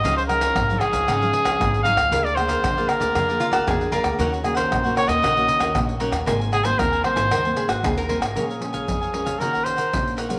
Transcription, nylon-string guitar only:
\new Staff \with { instrumentName = "Nylon-string guitar" } { \time 4/4 \key aes \mixolydian \tempo 4 = 115 << { <f aes ees'>16 r16 <f aes ees'>8 r16 <f aes ees'>4 <f aes ees'>8. <f aes ees'>16 r16 <f aes ees'>8 | <bes f' aes'>16 r16 <bes f' aes'>8. <bes f' aes'>4 <bes f' aes'>8. <bes f' aes'>8 <bes f' aes'>8 | <bes des' ges'>8 <bes des' ges'>8. <bes des' ges'>4 <bes des' ges'>8. <bes des' ges'>16 r16 <bes des' ges'>16 r16 | <ees bes c'>8. <ees bes c'>8. <ees bes c'>8 r16 <ees bes c'>8. <ees bes c'>8 <ees bes c'>16 r16 |
\key bes \minor <f aes des'>16 r16 <f aes des'>8. r16 <f aes des'>8 <bes des' ges'>8. r16 <bes des' ges'>8 r16 <aes des' f'>16 | } \\ { des4 aes,4 des4 aes,4 | d4 d4 d4 d4 | ees4 bes,4 ees4 bes,4 | aes,4 ees4 aes,4 ees4 |
bes,4 f,4 ees4 bes,4 | } >> }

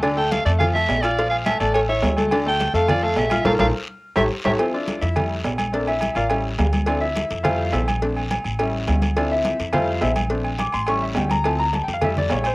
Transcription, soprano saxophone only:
\new Staff \with { instrumentName = "Soprano saxophone" } { \time 4/4 \key d \minor \tempo 4 = 210 r8 g''8 f''8 d''8 f''8 e''4 d''8~ | d''8 f''8 e''8 d''8 cis''8 cis''4 r8 | r8 g''4 f''8 d''8 f''8 e''4 | f''8 f''8 r4. e''8 r8 e''8 |
r1 | r1 | r1 | r1 |
r1 | r1 | r1 | }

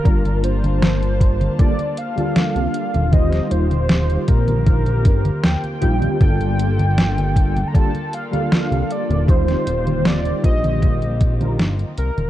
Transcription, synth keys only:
\new Staff \with { instrumentName = "Synth keys" } { \time 4/4 \key g \minor \tempo 4 = 78 <g bes d' f' bes'>2 <g bes d' f' a'>16 r8 <g bes d' f' a'>4~ <g bes d' f' a'>16 | <g c' ees' f' c''>2~ <g c' ees' f' c''>8. r8. <g c' ees' f' g'>8 | <g bes d' f' a'>2 <g bes d' f' a'>16 r8 <g bes d' f' a'>4~ <g bes d' f' a'>16 | <g c' ees' f' c''>2~ <g c' ees' f' c''>8. <g c' ees' f' bes'>16 r4 | }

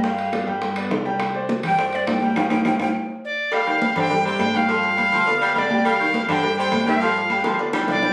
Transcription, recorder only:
\new Staff \with { instrumentName = "Recorder" } { \time 4/4 \key g \phrygian \tempo 4 = 207 r1 | r1 | r2. d''4 | \key c \minor f''4. g''4 g''4 f''8~ |
f''2. d''4 | f''4. g''4 g''4 f''8~ | f''2 r4 d''4 | }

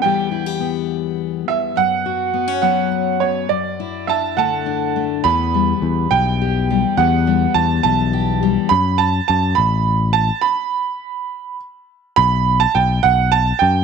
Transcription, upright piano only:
\new Staff \with { instrumentName = "Upright piano" } { \time 6/8 \key e \dorian \tempo 4. = 69 g''4 r4. e''8 | fis''4. fis''4 cis''8 | d''4 <e'' a''>8 <fis'' a''>4. | b''4. g''4. |
fis''4 a''8 a''4. | b''8 a''8 a''8 b''4 a''8 | b''2 r4 | b''8. a''16 g''8 fis''8 a''8 g''8 | }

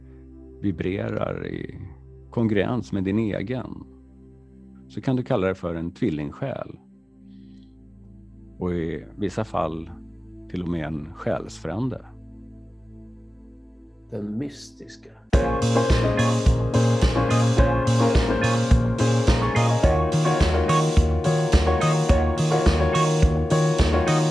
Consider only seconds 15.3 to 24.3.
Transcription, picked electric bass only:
\new Staff \with { instrumentName = "Picked electric bass" } { \clef bass \time 4/4 \key bes \minor \tempo 4 = 106 bes,,8 bes,8 bes,,8 bes,8 bes,,8 bes,8 bes,,8 bes,8 | bes,,8 bes,8 bes,,8 bes,8 bes,,8 bes,8 bes,,8 bes,8 | ees,8 ees8 ees,8 ees8 ees,8 ees8 ees,8 ees8 | ees,8 ees8 ees,8 ees8 ees,8 ees8 ees,8 ees8 | }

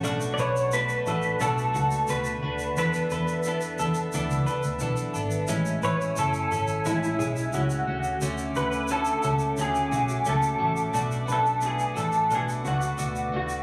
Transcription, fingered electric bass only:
\new Staff \with { instrumentName = "Fingered electric bass" } { \clef bass \time 4/4 \key d \lydian \tempo 4 = 88 b,,8 b,,4 a,,8 b,,8 cis,8 d,8 d,8 | e,8 e,4 e,8 d,16 cis,16 r16 d,16 b,,16 r16 gis,,8 | a,,8 a,,8 fis,,8 gis,,8 a,,8 b,,8 cis,8 d,8 | d,8 d,4 cis,8 d,8 b,,8 cis,8 a,,8 |
b,,8 b,,4 a,,8 b,,8 cis,8 d,8 d,8 | }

